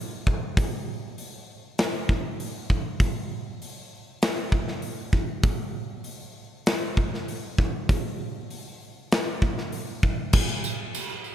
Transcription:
0.27 kick medium
0.57 kick loud
0.57 open hi-hat medium
1.18 open hi-hat medium
1.78 snare loud
1.78 open hi-hat medium
2.09 kick medium
2.40 open hi-hat medium
2.70 kick medium
3.00 kick loud
3.00 open hi-hat medium
3.62 open hi-hat medium
4.22 snare loud
4.22 open hi-hat medium
4.52 kick medium
4.68 snare soft
4.82 open hi-hat medium
5.13 kick medium
5.43 kick loud
5.43 open hi-hat medium
6.04 open hi-hat medium
6.66 snare loud
6.66 open hi-hat medium
6.97 kick medium
7.14 snare soft
7.28 open hi-hat medium
7.58 kick medium
7.89 kick loud
7.89 open hi-hat medium
8.50 open hi-hat medium
9.12 snare loud
9.12 open hi-hat medium
9.42 kick medium
9.58 snare soft
9.72 open hi-hat medium
10.03 kick medium
10.33 kick loud
10.33 crash loud
10.33 tambourine soft
10.33 crash medium
10.49 tambourine soft
10.64 tambourine medium
10.95 tambourine loud
10.95 crash medium
11.09 tambourine soft
11.24 tambourine soft

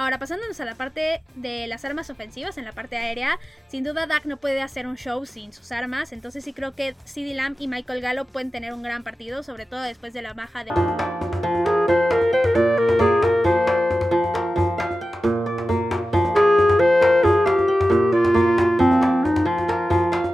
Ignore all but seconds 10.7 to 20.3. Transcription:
10.70 10.81 A#2 medium
10.70 12.24 A#3 medium
10.70 12.33 D4 medium
10.70 11.05 D#4 medium
10.70 11.93 F4 medium
10.70 11.72 G4 medium
10.70 11.56 G#4 medium
10.70 11.36 A#4 medium
10.76 11.42 F3 medium
10.76 djembe slap soft
10.76 djembe bass medium
10.88 djembe slap soft
10.88 djembe tone medium
10.99 12.10 D5 medium
10.99 djembe slap medium
11.21 djembe slap soft
11.21 djembe tone medium
11.33 djembe slap medium
11.33 djembe bass medium
11.43 11.87 F3 medium
11.43 11.67 F4 medium
11.55 djembe tone medium
11.65 11.88 G#4 medium
11.65 12.93 A#4 medium
11.65 djembe slap medium
11.88 12.15 F3 medium
11.88 12.13 C5 medium
11.88 djembe tone medium
12.00 djembe slap soft
12.11 12.33 A#4 medium
12.11 13.11 F5 medium
12.11 djembe slap medium
12.22 djembe tone soft
12.33 12.47 C5 medium
12.33 13.26 G5 medium
12.44 12.57 A#4 medium
12.44 djembe slap medium
12.44 djembe bass medium
12.55 13.49 A#2 medium
12.55 12.80 D5 medium
12.55 djembe slap soft
12.55 djembe tone medium
12.66 djembe slap soft
12.77 13.02 A#4 medium
12.77 12.99 D5 medium
12.89 djembe slap medium
12.89 djembe tone medium
12.99 14.92 A#3 medium
12.99 13.25 G#4 medium
12.99 13.67 D5 medium
12.99 djembe bass medium
13.12 djembe slap soft
13.22 13.45 A#4 medium
13.22 djembe slap medium
13.22 djembe tone medium
13.44 14.10 F3 medium
13.44 14.30 C5 medium
13.44 djembe bass medium
13.67 14.78 D5 medium
13.67 djembe slap medium
13.91 djembe slap soft
13.91 djembe tone medium
14.01 djembe slap medium
14.01 djembe bass soft
14.11 14.55 F3 medium
14.24 djembe tone medium
14.34 15.61 A#4 medium
14.34 djembe slap medium
14.56 14.83 F3 medium
14.56 djembe slap soft
14.56 djembe tone medium
14.56 djembe bass medium
14.78 15.78 F5 medium
14.78 djembe slap medium
14.91 djembe slap soft
14.91 djembe tone soft
15.01 15.94 G5 medium
15.01 djembe slap soft
15.13 djembe slap soft
15.23 16.17 A#2 medium
15.23 djembe tone medium
15.36 djembe slap soft
15.46 16.35 D5 medium
15.46 djembe slap soft
15.58 djembe slap medium
15.69 17.62 A#3 medium
15.69 djembe bass medium
15.91 djembe slap medium
15.91 djembe tone medium
16.13 16.78 F3 medium
16.13 djembe slap soft
16.13 djembe bass medium
16.25 djembe slap soft
16.25 djembe tone medium
16.35 16.81 G#4 loud
16.35 17.46 D5 medium
16.35 djembe slap medium
16.59 djembe slap soft
16.59 djembe tone medium
16.69 djembe slap medium
16.69 djembe bass medium
16.79 17.22 F3 medium
16.79 17.25 C5 loud
17.01 18.29 A#4 medium
17.01 djembe slap medium
17.23 17.51 F3 medium
17.23 17.47 G#4 loud
17.23 djembe tone medium
17.23 djembe bass medium
17.37 djembe slap soft
17.45 18.14 G4 medium
17.45 18.46 F5 medium
17.45 djembe slap medium
17.59 djembe slap soft
17.59 djembe tone medium
17.68 18.61 G5 medium
17.81 djembe slap medium
17.81 djembe bass medium
17.90 18.84 A#2 medium
17.90 djembe slap soft
17.90 djembe tone medium
18.03 djembe slap soft
18.12 18.79 F4 loud
18.12 18.34 D5 medium
18.25 djembe slap medium
18.25 djembe tone medium
18.34 20.27 A#3 medium
18.34 19.01 D5 medium
18.34 djembe bass medium
18.47 djembe slap soft
18.58 djembe slap medium
18.58 djembe tone medium
18.79 19.44 F3 medium
18.79 19.26 C4 medium
18.79 djembe slap soft
18.79 djembe bass medium
18.91 djembe slap soft
18.91 djembe tone medium
19.01 20.12 D5 medium
19.01 djembe slap medium
19.24 19.48 D#4 medium
19.24 djembe slap soft
19.24 djembe tone medium
19.36 djembe slap medium
19.36 djembe bass medium
19.45 19.89 F3 medium
19.45 20.33 F4 medium
19.58 djembe tone medium
19.68 20.33 A#4 medium
19.68 djembe slap medium
19.90 20.18 F3 medium
19.90 djembe tone medium
19.90 djembe bass medium
20.02 djembe slap soft
20.12 20.33 F5 medium
20.12 djembe slap medium
20.24 djembe slap soft
20.24 djembe tone medium

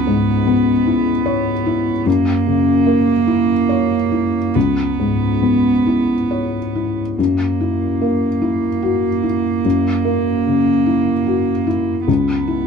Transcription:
0.00 2.03 C#2 soft
0.00 2.08 B3 soft
0.00 0.86 E4 soft
0.07 0.70 G#2 soft
0.47 1.10 B3 soft
0.86 1.50 E4 soft
1.26 1.90 C#5 soft
1.66 2.06 E4 soft
2.06 4.51 F#2 soft
2.06 4.57 A#3 medium
2.46 3.11 C#3 soft
2.87 3.52 A#3 soft
3.27 3.94 E4 soft
3.69 4.38 C#5 soft
4.12 4.55 E4 soft
4.55 7.14 C#2 soft
4.55 6.97 B3 soft
5.00 5.70 G#2 soft
5.42 6.13 B3 soft
5.86 6.57 E4 soft
6.31 7.01 C#5 soft
6.75 7.18 E4 soft
7.18 9.61 F#2 soft
7.18 12.04 A#3 soft
7.61 8.26 E4 soft
8.01 8.66 A#3 soft
8.42 9.07 E4 soft
8.82 9.23 F#4 soft
9.23 9.89 E4 soft
9.64 12.04 F#2 soft
10.05 10.70 A#3 soft
10.46 11.11 C#3 soft
10.86 11.51 E4 soft
11.27 11.67 F#4 soft
11.67 12.08 E4 soft
12.08 12.66 C#2 soft
12.08 12.66 B3 soft
12.48 12.66 E4 soft

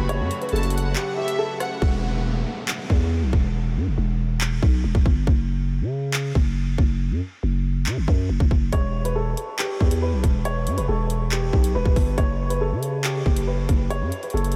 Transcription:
0.00 0.21 F#1 loud
0.00 1.78 C#3 medium
0.00 1.78 F#3 medium
0.00 1.78 A3 medium
0.00 1.78 F#4 medium
0.09 0.40 C#5 loud
0.09 closed hi-hat medium
0.20 0.30 F#2 loud
0.31 closed hi-hat medium
0.42 0.51 B4 medium
0.42 closed hi-hat soft
0.49 0.96 F#1 loud
0.49 0.93 A4 medium
0.49 0.73 A5 medium
0.49 closed hi-hat medium
0.56 closed hi-hat medium
0.63 closed hi-hat medium
0.70 1.15 F#5 medium
0.70 closed hi-hat medium
0.78 closed hi-hat medium
0.95 1.14 G4 medium
0.95 clap loud
1.17 1.36 G4 medium
1.17 1.58 E5 medium
1.28 closed hi-hat medium
1.39 1.79 A4 medium
1.60 1.81 F#5 medium
1.60 cross-stick medium
1.60 closed hi-hat medium
1.82 2.44 E1 loud
1.82 kick loud
1.82 downlifter medium
2.68 clap loud
2.90 3.24 E2 loud
2.90 kick loud
3.22 3.32 B1 loud
3.33 3.78 E1 loud
3.33 kick medium
3.76 3.88 G2 loud
3.87 3.97 E1 loud
3.98 4.60 E1 loud
4.41 clap loud
4.63 4.83 B1 loud
4.63 kick loud
4.84 4.94 E1 loud
4.95 5.05 E1 loud
4.95 kick medium
5.06 5.26 G1 loud
5.06 kick medium
5.27 5.83 F#1 loud
5.27 kick loud
5.81 6.32 C#3 loud
6.14 clap loud
6.35 6.77 F#1 loud
6.35 kick loud
6.78 7.12 F#1 loud
6.78 kick medium
7.11 7.21 F#2 loud
7.43 7.88 F#1 loud
7.86 7.98 C#3 loud
7.86 clap loud
7.97 8.07 F#1 loud
8.08 8.29 F#2 loud
8.08 kick loud
8.29 8.40 F#1 loud
8.40 8.51 F#1 loud
8.40 kick loud
8.51 8.72 F#1 loud
8.51 kick medium
8.73 9.35 E1 loud
8.73 9.03 C#5 loud
8.73 kick loud
8.73 closed hi-hat medium
9.05 9.14 B4 medium
9.05 closed hi-hat medium
9.15 9.56 A4 medium
9.37 closed hi-hat medium
9.58 9.77 G4 medium
9.58 clap loud
9.58 closed hi-hat medium
9.80 10.14 E2 loud
9.80 9.99 G4 medium
9.80 kick loud
9.91 closed hi-hat medium
10.02 10.21 B4 medium
10.13 10.23 B1 loud
10.24 10.68 E1 loud
10.24 kick medium
10.24 closed hi-hat medium
10.45 10.76 C#5 loud
10.45 closed hi-hat medium
10.67 10.79 G2 loud
10.67 closed hi-hat medium
10.77 10.88 E1 loud
10.77 10.87 B4 medium
10.77 closed hi-hat medium
10.88 11.51 E1 loud
10.88 11.29 A4 medium
11.10 closed hi-hat medium
11.31 11.50 G4 medium
11.31 clap loud
11.53 11.74 B1 loud
11.53 11.72 G4 medium
11.53 kick loud
11.64 closed hi-hat medium
11.75 11.85 E1 loud
11.75 12.15 B4 loud
11.85 11.96 E1 loud
11.85 kick loud
11.96 12.17 G1 loud
11.96 kick medium
11.96 open hi-hat soft
12.18 12.73 F#1 loud
12.18 12.48 C#5 loud
12.18 kick loud
12.18 closed hi-hat medium
12.50 12.59 B4 medium
12.50 closed hi-hat medium
12.61 13.02 A4 medium
12.72 13.23 C#3 loud
12.83 closed hi-hat medium
13.04 13.23 G4 medium
13.04 clap loud
13.04 closed hi-hat medium
13.26 13.67 F#1 loud
13.26 13.44 G4 medium
13.26 kick loud
13.36 closed hi-hat medium
13.47 13.66 B4 medium
13.69 14.03 F#1 loud
13.69 kick medium
13.69 closed hi-hat medium
13.90 14.21 C#5 loud
13.90 closed hi-hat medium
14.01 14.12 F#2 loud
14.12 closed hi-hat medium
14.23 14.32 B4 medium
14.23 closed hi-hat soft
14.30 14.55 F#1 loud
14.30 14.55 A4 medium
14.30 closed hi-hat medium
14.37 closed hi-hat medium
14.44 closed hi-hat medium
14.52 closed hi-hat medium

